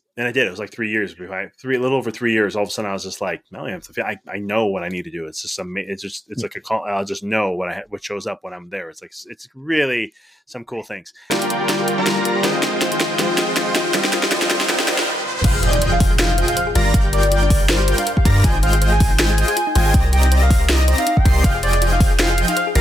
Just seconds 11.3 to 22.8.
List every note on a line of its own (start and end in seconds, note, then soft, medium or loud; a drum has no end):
11.30 12.03 D3 medium
11.30 12.04 F3 medium
11.30 11.96 G3 medium
11.30 12.04 G3 medium
11.30 12.05 A#3 medium
11.30 11.96 F4 medium
11.30 12.05 F4 loud
11.30 11.36 F4 medium
11.30 11.96 A#4 medium
11.30 11.96 D5 medium
11.30 11.96 G5 medium
11.30 snare medium
11.30 closed hi-hat medium
11.30 riser medium
11.42 11.47 D4 medium
11.42 closed hi-hat medium
11.50 11.55 A#4 medium
11.50 closed hi-hat medium
11.61 11.64 G4 loud
11.69 11.75 A#4 medium
11.69 snare medium
11.69 closed hi-hat medium
11.79 11.83 G4 loud
11.88 11.92 F4 medium
11.88 closed hi-hat medium
11.98 12.42 G3 medium
11.98 12.03 D4 medium
11.98 12.42 F4 medium
11.98 12.42 A#4 medium
11.98 12.42 D5 medium
11.98 12.42 A#5 loud
12.06 12.42 D3 medium
12.06 12.42 F3 medium
12.06 12.42 G3 medium
12.06 12.42 A#3 medium
12.06 12.43 F4 medium
12.06 12.11 A#4 medium
12.06 snare medium
12.06 closed hi-hat medium
12.17 12.20 G4 loud
12.25 12.32 A#4 medium
12.25 closed hi-hat medium
12.36 12.39 G4 loud
12.42 13.16 D#3 medium
12.42 13.17 F3 medium
12.42 13.18 G#3 medium
12.42 13.18 C4 medium
12.42 12.48 F4 medium
12.42 13.18 F4 medium
12.42 13.18 C5 medium
12.42 13.18 D#5 medium
12.42 13.18 G5 medium
12.42 snare medium
12.42 closed hi-hat medium
12.46 13.19 F4 medium
12.54 12.60 D#4 medium
12.63 12.67 C5 medium
12.63 snare medium
12.63 closed hi-hat medium
12.73 12.77 G#4 loud
12.81 12.88 C5 medium
12.81 snare medium
12.81 closed hi-hat medium
12.92 12.95 G#4 medium
12.92 closed hi-hat medium
13.00 13.05 F4 medium
13.00 snare medium
13.00 closed hi-hat medium
13.11 13.16 D#4 medium
13.17 13.91 D#3 medium
13.17 13.92 F3 medium
13.17 13.93 G#3 medium
13.17 13.93 C4 medium
13.17 13.23 F4 medium
13.17 13.93 F4 medium
13.17 13.94 F4 medium
13.17 13.93 C5 medium
13.17 13.93 D#5 medium
13.17 13.93 G5 medium
13.17 snare medium
13.17 closed hi-hat medium
13.29 13.35 D#4 medium
13.38 13.42 C5 medium
13.38 snare medium
13.38 closed hi-hat medium
13.48 13.52 G#4 loud
13.56 13.63 C5 medium
13.56 snare medium
13.56 closed hi-hat medium
13.67 13.70 G#4 medium
13.75 13.80 F4 medium
13.75 snare medium
13.75 closed hi-hat medium
13.86 13.91 D#4 medium
13.92 14.28 D#3 medium
13.92 14.29 F3 medium
13.92 14.30 G3 medium
13.92 14.31 C4 medium
13.92 13.98 F4 medium
13.92 14.30 F4 medium
13.92 14.31 F4 medium
13.92 14.30 C5 medium
13.92 14.30 D#5 medium
13.92 14.30 G5 medium
13.92 snare medium
13.92 closed hi-hat medium
14.04 14.10 D#4 medium
14.04 snare medium
14.13 14.17 C5 medium
14.13 snare medium
14.13 closed hi-hat medium
14.23 14.27 G4 loud
14.23 snare medium
14.30 14.66 D#3 medium
14.30 14.67 F3 medium
14.30 14.68 G3 medium
14.30 14.68 C4 medium
14.30 14.36 F4 medium
14.30 14.68 F4 medium
14.30 14.68 C5 medium
14.30 14.68 D#5 medium
14.30 14.68 G5 medium
14.30 snare loud
14.30 closed hi-hat medium
14.34 14.69 F4 loud
14.42 14.47 D#4 medium
14.42 snare medium
14.42 closed hi-hat medium
14.50 14.55 C5 medium
14.50 snare loud
14.50 closed hi-hat medium
14.61 14.64 G4 loud
14.61 snare medium
14.67 14.85 D#3 medium
14.67 14.86 F3 medium
14.67 14.86 G3 medium
14.67 14.87 G3 medium
14.67 14.87 C4 medium
14.67 14.86 F4 medium
14.67 14.73 F4 medium
14.67 14.86 C5 medium
14.67 14.87 D#5 medium
14.67 14.87 G5 medium
14.67 snare loud
14.67 closed hi-hat medium
14.71 14.87 F4 loud
14.79 14.85 D#4 medium
14.79 snare medium
14.86 15.04 D#3 medium
14.86 15.05 F3 medium
14.86 15.05 G3 medium
14.86 15.06 C4 medium
14.86 14.92 F4 medium
14.86 15.05 F4 medium
14.86 15.05 C5 medium
14.86 15.05 D#5 medium
14.86 15.05 G5 medium
14.86 snare loud
14.86 closed hi-hat medium
14.90 15.06 F4 loud
14.98 15.03 D#4 medium
14.98 snare medium
15.25 high tom medium
15.36 mid tom medium
15.44 16.44 F1 loud
15.44 16.46 F3 medium
15.44 16.46 F4 medium
15.44 16.46 G#4 medium
15.44 15.50 C5 medium
15.44 16.46 D#5 medium
15.44 15.64 F5 loud
15.44 16.46 G5 medium
15.44 16.46 G6 medium
15.44 kick loud
15.44 closed hi-hat medium
15.44 crash loud
15.44 impact medium
15.54 15.58 G#4 loud
15.63 15.67 F4 medium
15.63 15.83 D5 loud
15.63 closed hi-hat medium
15.73 15.78 D#4 medium
15.73 closed hi-hat medium
15.82 15.86 C5 medium
15.82 closed hi-hat medium
15.92 15.95 G#4 loud
15.92 16.12 F5 medium
16.00 16.07 C5 medium
16.00 kick loud
16.00 open hi-hat loud
16.11 16.14 G#4 loud
16.19 16.23 F4 medium
16.19 16.40 F5 loud
16.19 snare loud
16.19 closed hi-hat medium
16.29 16.35 D#4 medium
16.38 16.42 C5 medium
16.38 closed hi-hat medium
16.48 16.52 G#4 loud
16.48 16.68 F5 loud
16.48 closed hi-hat medium
16.57 16.63 C5 medium
16.57 closed hi-hat medium
16.67 16.70 G#4 loud
16.75 16.92 G1 loud
16.75 16.92 G3 medium
16.75 16.92 F4 medium
16.75 16.80 F4 medium
16.75 16.92 A#4 medium
16.75 16.92 D5 medium
16.75 17.03 F5 medium
16.75 16.92 A#5 medium
16.75 16.92 A#6 medium
16.75 closed hi-hat medium
16.86 16.91 D4 medium
16.94 17.94 G1 loud
16.94 17.96 G3 medium
16.94 17.96 F4 medium
16.94 17.96 A#4 medium
16.94 16.98 A#4 medium
16.94 17.96 D5 medium
16.94 17.96 G5 medium
16.94 17.96 G6 medium
16.94 kick loud
16.94 closed hi-hat medium
17.04 17.08 G4 loud
17.13 17.19 A#4 medium
17.13 17.33 D5 loud
17.13 closed hi-hat medium
17.23 17.27 G4 loud
17.23 closed hi-hat medium
17.32 17.36 F4 medium
17.32 closed hi-hat medium
17.42 17.47 D4 medium
17.42 17.62 D5 medium
17.50 17.55 A#4 medium
17.50 kick loud
17.50 open hi-hat loud
17.61 17.64 G4 loud
17.69 17.75 A#4 medium
17.69 17.90 C5 loud
17.69 snare loud
17.69 closed hi-hat medium
17.79 17.83 G4 loud
17.88 17.92 F4 medium
17.88 closed hi-hat medium
17.98 18.03 D4 medium
17.98 18.11 F5 medium
17.98 closed hi-hat medium
18.07 18.11 A#4 medium
18.07 closed hi-hat medium
18.17 18.20 G4 loud
18.17 18.37 F5 medium
18.17 kick medium
18.25 18.42 G2 loud
18.25 18.42 G3 medium
18.25 18.42 F4 medium
18.25 18.32 A#4 medium
18.25 18.42 A#4 medium
18.25 18.42 D5 medium
18.25 18.42 A#5 medium
18.25 18.42 A#6 medium
18.25 kick loud
18.25 closed hi-hat medium
18.35 18.39 G4 loud
18.44 19.44 G#1 loud
18.44 19.46 G#3 medium
18.44 18.48 F4 medium
18.44 19.46 F4 medium
18.44 19.46 C5 medium
18.44 19.46 G5 medium
18.44 18.58 G#5 loud
18.44 19.46 G6 medium
18.44 kick loud
18.44 closed hi-hat medium
18.54 18.60 D#4 medium
18.63 18.67 C5 medium
18.63 18.83 F5 loud
18.63 closed hi-hat medium
18.73 18.77 G#4 loud
18.73 closed hi-hat medium
18.82 18.88 C5 medium
18.82 closed hi-hat medium
18.92 18.95 G#4 loud
18.92 19.12 G#5 loud
19.00 19.05 F4 medium
19.00 kick loud
19.00 open hi-hat medium
19.11 19.16 D#4 medium
19.19 19.23 C5 medium
19.19 19.40 G#5 medium
19.19 snare loud
19.19 closed hi-hat medium
19.29 19.33 G#4 loud
19.38 19.44 C5 medium
19.38 closed hi-hat medium
19.48 19.52 G#4 loud
19.48 19.68 G#5 loud
19.48 closed hi-hat medium
19.57 19.61 F4 medium
19.57 closed hi-hat medium
19.67 19.72 D#4 medium
19.75 19.92 G#1 loud
19.75 19.92 G#3 medium
19.75 19.92 F4 medium
19.75 19.92 C5 medium
19.75 19.80 C5 medium
19.75 19.92 D#5 medium
19.75 20.03 G5 loud
19.75 19.92 G#5 medium
19.75 19.92 G#6 medium
19.75 closed hi-hat medium
19.86 19.89 G#4 loud
19.94 20.94 C2 loud
19.94 20.96 C4 medium
19.94 20.96 G4 medium
19.94 20.00 C5 medium
19.94 20.96 D5 medium
19.94 20.96 D#5 medium
19.94 20.96 A#6 medium
19.94 kick loud
19.94 closed hi-hat medium
20.04 20.08 A#4 loud
20.13 20.17 G4 medium
20.13 20.33 G5 loud
20.13 closed hi-hat medium
20.23 20.28 D#4 medium
20.23 closed hi-hat medium
20.32 20.36 C5 medium
20.32 closed hi-hat medium
20.42 20.45 A#4 loud
20.42 20.71 F5 loud
20.50 20.57 C5 medium
20.50 kick loud
20.50 open hi-hat medium
20.61 20.64 A#4 loud
20.69 20.73 G4 medium
20.69 20.90 D#5 loud
20.69 snare loud
20.69 closed hi-hat medium
20.79 20.85 D#4 medium
20.88 20.94 C5 loud
20.88 closed hi-hat medium
20.98 21.02 D#4 medium
20.98 21.18 F5 medium
20.98 closed hi-hat medium
21.07 21.11 D#4 medium
21.07 closed hi-hat medium
21.17 21.22 D#5 medium
21.17 21.37 G5 loud
21.17 kick medium
21.25 21.42 C2 loud
21.25 21.42 C4 medium
21.25 21.42 G4 medium
21.25 21.28 A#4 medium
21.25 21.42 D5 medium
21.25 21.42 D#5 medium
21.25 21.42 C6 medium
21.25 21.42 C7 medium
21.25 kick loud
21.25 closed hi-hat medium
21.36 21.39 A#4 loud
21.44 22.44 F1 loud
21.44 22.46 F3 medium
21.44 22.46 F4 medium
21.44 22.46 G#4 medium
21.44 21.48 C5 medium
21.44 22.46 D#5 medium
21.44 21.58 F5 loud
21.44 22.46 G5 medium
21.44 22.46 G6 medium
21.44 kick loud
21.44 closed hi-hat medium
21.44 ride soft
21.54 21.58 G#4 loud
21.63 21.69 C5 medium
21.63 21.83 D5 loud
21.63 closed hi-hat medium
21.73 21.77 G#4 loud
21.73 closed hi-hat medium
21.82 21.86 F4 medium
21.82 closed hi-hat medium
21.92 21.97 D#4 medium
21.92 22.12 F5 loud
22.00 22.05 C5 medium
22.00 kick loud
22.00 open hi-hat medium
22.11 22.14 G#4 loud
22.19 22.26 C5 medium
22.19 22.40 F5 medium
22.19 snare loud
22.19 closed hi-hat medium
22.29 22.33 G#4 loud
22.38 22.42 F4 medium
22.38 closed hi-hat medium
22.48 22.53 D#4 medium
22.48 22.68 F5 loud
22.48 closed hi-hat medium
22.57 22.61 C5 medium
22.57 closed hi-hat medium
22.67 22.70 G#4 loud
22.75 22.80 G1 loud
22.75 22.80 G3 medium
22.75 22.80 F4 medium
22.75 22.80 A#4 medium
22.75 22.80 D5 medium
22.75 22.80 F5 loud
22.75 22.80 A#5 medium
22.75 22.80 A#6 medium
22.75 closed hi-hat medium